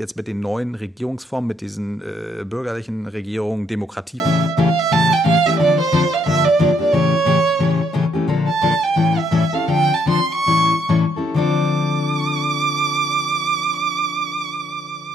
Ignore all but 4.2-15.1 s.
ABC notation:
X:1
M:4/4
L:1/16
Q:"Swing" 1/4=173
K:Aphr
V:1 name="Violin"
e2 z3/2 e/2 f2 e2 a2 g2 f2 e2 | d2 c4 f2 e2 d4 d2 | ^c12 z4 | [K:Dm] z2 a4 g4 e4 f2 |
g2 a2 c'2 ^c'6 z4 | d'16- | d'16 |]
V:2 name="Steel-string acoustic guitar"
[A,,^C,E,A,^CG]2 z2 [A,,C,E,A,CG] z3 [A,,C,E,A,CG]2 z2 [A,,C,E,A,CG] z [E,A,CG]2 | [D,F,CDA]2 z2 [D,F,CDA] z3 [G,,D,F,B,DG]2 z2 [G,,D,F,B,DG] z [F,B,DG]2 | [A,,^C,E,A,^CG]2 z2 [A,,C,E,A,CG] z3 [A,,C,E,A,CG]2 z2 [A,,C,E,A,CG] z [E,A,CG]2 | [K:Dm] [B,,D,F,B,DA]2 z2 [B,,D,F,B,DA] z3 [A,,E,G,^CEA]2 z2 [A,,E,G,CEA] z [G,CEA]2 |
[D,F,CDA]2 z2 [D,F,CDA] z3 [A,,E,G,^CEA]2 z2 [A,,E,G,CEA] z [G,CEA]2 | [D,F,CDA]16- | [D,F,CDA]16 |]